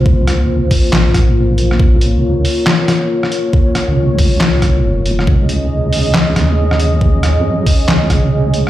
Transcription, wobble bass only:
X:1
M:4/4
L:1/16
Q:"Swing 16ths" 1/4=138
K:Bbm
V:1 name="Wobble bass" clef=bass
C,,3 D,,3 z2 B,,,2 B,,,6- | B,,,3 D,,3 z8 z2 | z3 D,,4- D,, C,,4 F,,,4 | D,,8- D,,2 E,,6- |
E,,3 F,,3 z2 D,,2 D,,6 |]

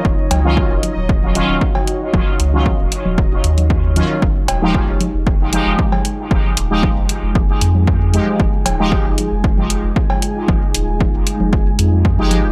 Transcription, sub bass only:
X:1
M:4/4
L:1/16
Q:1/4=115
K:Fphr
V:1 name="Sub bass" clef=bass
E,,, z D,,2 z E,,, z E,,,3 z E,,, z4 | E,,, z D,,2 z E,,, z E,,,2 z E,,4 z2 | F,,, z E,,,2 z F,,, z F,,,3 z F,,, z4 | F,,, z E,,,2 z F,,, z F,,,2 z F,,4 z2 |
F,,, z E,,,2 z F,,, z F,,,3 z F,,, z4 | F,,, z E,,,2 z F,,, z F,,,2 z F,,3 F,,, A,,, E,,, |]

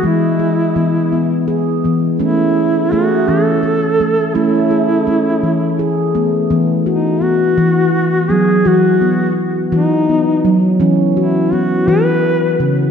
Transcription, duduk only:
X:1
M:6/8
L:1/8
Q:3/8=56
K:Bmix
V:1 name="Duduk"
E4 z2 | E2 F A3 | E4 z2 | z D F3 G |
F2 z D2 z | z E F B2 z |]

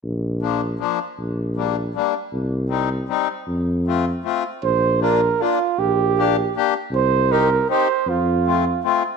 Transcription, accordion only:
X:1
M:3/4
L:1/8
Q:"Swing" 1/4=157
K:Bb
V:1 name="Accordion"
z2 [F,B,D] z [F,B,D] z | z2 [G,B,D] z [G,B,D] z | z2 [G,CE] z [G,CE] z | z2 [A,CF] z [A,CF] z |
z2 [B,DF] z [B,DF] z | z2 [B,DG] z [B,DG] z | z2 [CEG] z [CEG] z | z2 [A,CF] z [A,CF] z |]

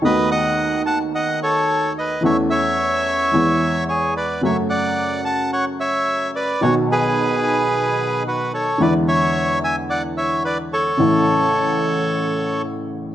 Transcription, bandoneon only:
X:1
M:4/4
L:1/8
Q:1/4=110
K:A
V:1 name="Bandoneon"
[B^d] [df]2 [fa] [df] [Ac]2 [Bd] | [ce] [ce]4- [ce] [Gc] [Bd] | [ce] [df]2 [fa] [cf] [ce]2 [Bd] | [Fc] [GB]4- [GB] [FB] [Ac] |
[Bd] [ce]2 [eg] [df] [ce] [Bd] [Ac]- | [Ac]6 z2 |]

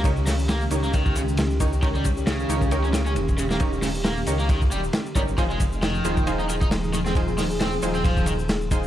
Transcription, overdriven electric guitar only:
X:1
M:4/4
L:1/16
Q:"Swing 16ths" 1/4=135
K:Ebmix
V:1 name="Overdriven electric guitar" clef=bass
z2 D, z B, z2 B, E,2 D, z4 z | E, G, z2 D,4 z D D, D z2 D, B, | z2 D, z B, z2 B, E, z G, z3 G, z | F, A, z2 E,4 z E E, E z2 E, C |
z2 E, z C z2 C F,2 E, z4 z |]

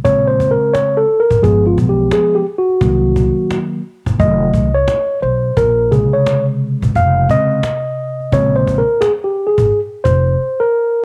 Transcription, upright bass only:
X:1
M:4/4
L:1/16
Q:"Swing 16ths" 1/4=87
K:Fm
V:1 name="Upright bass" clef=bass
B,,,3 z4 A,,, G,,,2 =B,,,2 z4 | C,,3 z4 _G,,, F,,,2 C,,2 z2 _C,,2 | B,,,3 z4 A,,, F,,,2 z6 | B,,,3 z4 A,,, z2 F,,,2 z4 |]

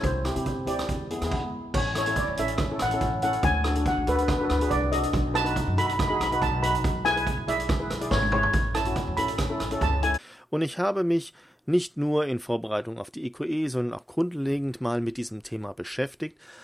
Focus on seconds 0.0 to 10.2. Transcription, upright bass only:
X:1
M:4/4
L:1/16
Q:1/4=141
K:A
V:1 name="Upright bass" clef=bass
=C,,3 =C,3 D,,2 E,,3 E,, z4 | A,,,4- A,,, E,, A,,,4 A,,,2 A,,,4 | D,,4- D,, A,,, D,,4 D,,2 =C,,4 | B,,,4- B,,, F,, B,,,4 B,,,2 B,,,4 |
B,,,4- B,,, B,,, B,,,4 B,,,2 G,,,4 | A,,,4- A,,, E,, A,,,4 A,,,2 C,,4 |]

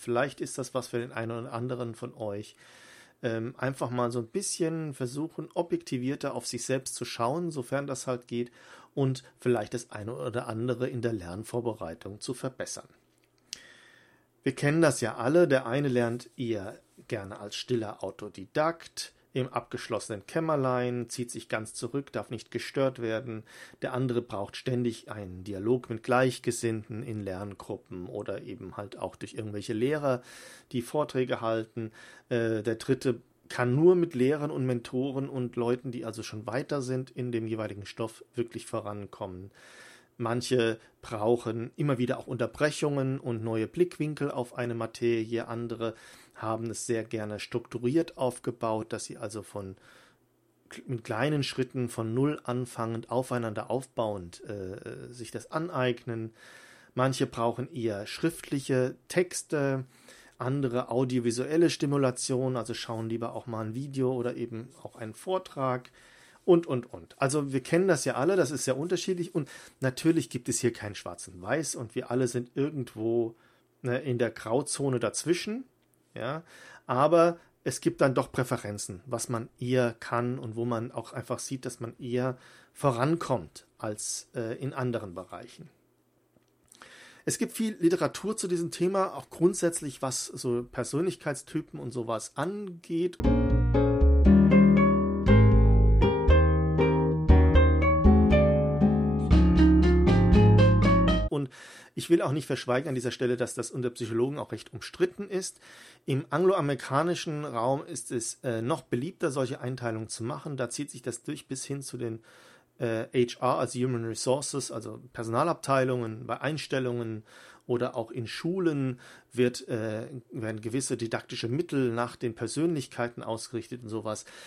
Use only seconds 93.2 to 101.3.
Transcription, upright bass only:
X:1
M:4/4
L:1/8
Q:1/4=119
K:Ab
V:1 name="Upright bass" clef=bass
B,,, B,,,2 D,, E,,4 | A,,, A,,,2 E,, E,,4 | E,, E,,2 E,, =D,,4 | D,, D,,2 A,,, A,,,4 |]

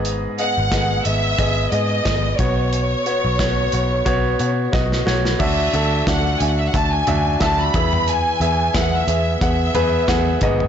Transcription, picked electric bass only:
X:1
M:4/4
L:1/16
Q:"Swing 16ths" 1/4=90
K:E
V:1 name="Picked electric bass" clef=bass
G,,,2 z G,,, G,,,2 G,,,2 G,,,2 G,,2 G,,,2 B,,,2- | B,,,2 z B,,, B,,,2 B,,,2 B,,,2 B,,2 B,,,2 B,,,2 | =D,,2 D,,2 D,,2 D,,2 D,,2 D,,2 D,,2 E,,2- | E,,2 E,,2 E,,2 E,,2 E,,2 E,,2 E,,2 G,,,2 |]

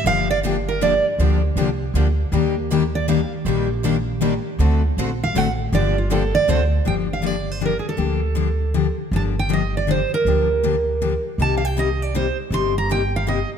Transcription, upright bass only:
X:1
M:3/4
L:1/8
Q:"Swing" 1/4=159
K:Gm
V:1 name="Upright bass" clef=bass
G,,,6 | D,,2 C,,2 D,,2 | E,,6 | B,,,6 |
D,,2 B,,,2 A,,,2 | G,,,4 D,,2 | G,,,6 | D,,6 |
G,,,6 | D,,6 | C,,6 | G,,,6 |]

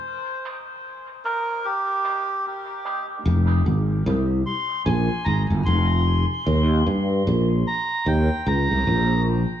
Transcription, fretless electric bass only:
X:1
M:4/4
L:1/16
Q:"Swing 16ths" 1/4=75
K:Fm
V:1 name="Fretless electric bass" clef=bass
z16 | F,,,2 A,,,2 C,,2 z2 B,,, z A,,, G,,, F,,,3 z | E,,2 G,,2 B,,,2 z2 E,, z D,, C,, B,,,3 z |]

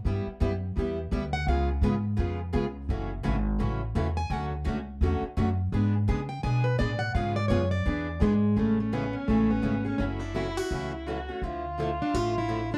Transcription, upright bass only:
X:1
M:4/4
L:1/8
Q:"Swing" 1/4=169
K:F#m
V:1 name="Upright bass" clef=bass
=G,, z F,,2 E,,2 D,,2 | C,,2 G,,2 ^E,,2 C,,2 | F,,,2 G,,,2 A,,,2 E,,2 | D,,2 C,,2 E,, z F,,2 |
G,,2 C,2 B,,2 A,,2 | G,,2 F,,2 E,,2 G,,2 | [K:A] A,,,4 A,,,2 G,,,2 | F,,,4 C,,4 |
D,,4 A,,,4 |]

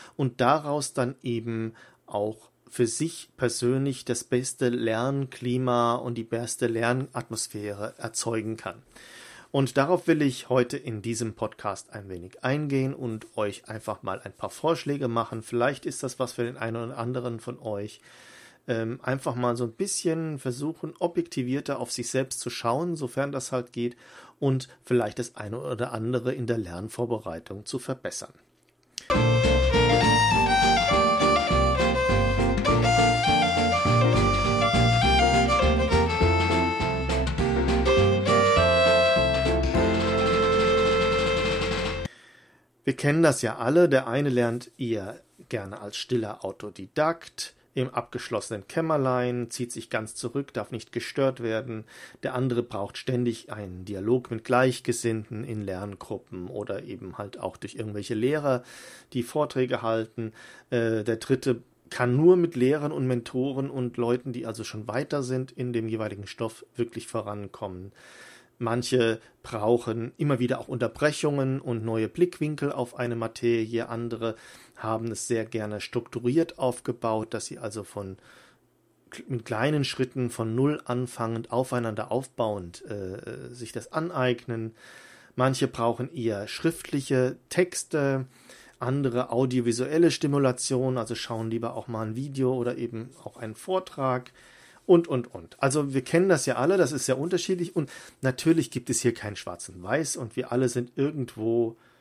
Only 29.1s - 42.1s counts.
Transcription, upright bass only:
X:1
M:4/4
L:1/8
Q:"Swing" 1/4=204
K:F
V:1 name="Upright bass" clef=bass
B,,,2 C,,2 B,,,2 A,,,2 | G,,,4 D,,4 | C,,4 G,,,4 | B,,,4 F,,4 |
B,,,2 G,,,2 A,,,2 B,,,2 | C,,4 D,,2 E,,2 | F,,4 C,,4 | C,,4 G,,4 |
F,,4 C,,4 | F,,,8- | F,,,8 |]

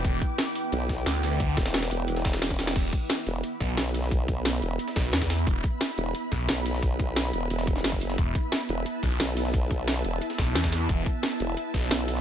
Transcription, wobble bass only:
X:1
M:4/4
L:1/8
Q:1/4=177
K:Em
V:1 name="Wobble bass" clef=bass
z4 B,,,2 z2 | z E,,,2 E,,, E,,,3 E,,, | z3 E,,, z2 B,,,2- | B,,,3 E,,, z4 |
z3 E,,, z2 B,,,2- | B,,,3 E,,, E,,,2 F,,,2 | z3 E,,, z2 B,,,2- | B,,,3 E,,, z4 |
z3 E,,, z2 B,,,2 |]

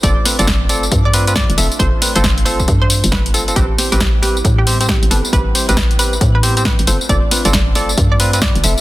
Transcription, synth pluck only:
X:1
M:4/4
L:1/16
Q:"Swing 16ths" 1/4=136
K:Gmix
V:1 name="Synth pluck"
d2 z d2 z d2 z d2 z d z e z | c2 z c2 z c2 z c2 z B z A z | G2 z G2 z G2 z G2 z G z A z | B2 z B2 z B2 z B2 z B z c z |
d2 z d2 z d2 z d2 z d z e z |]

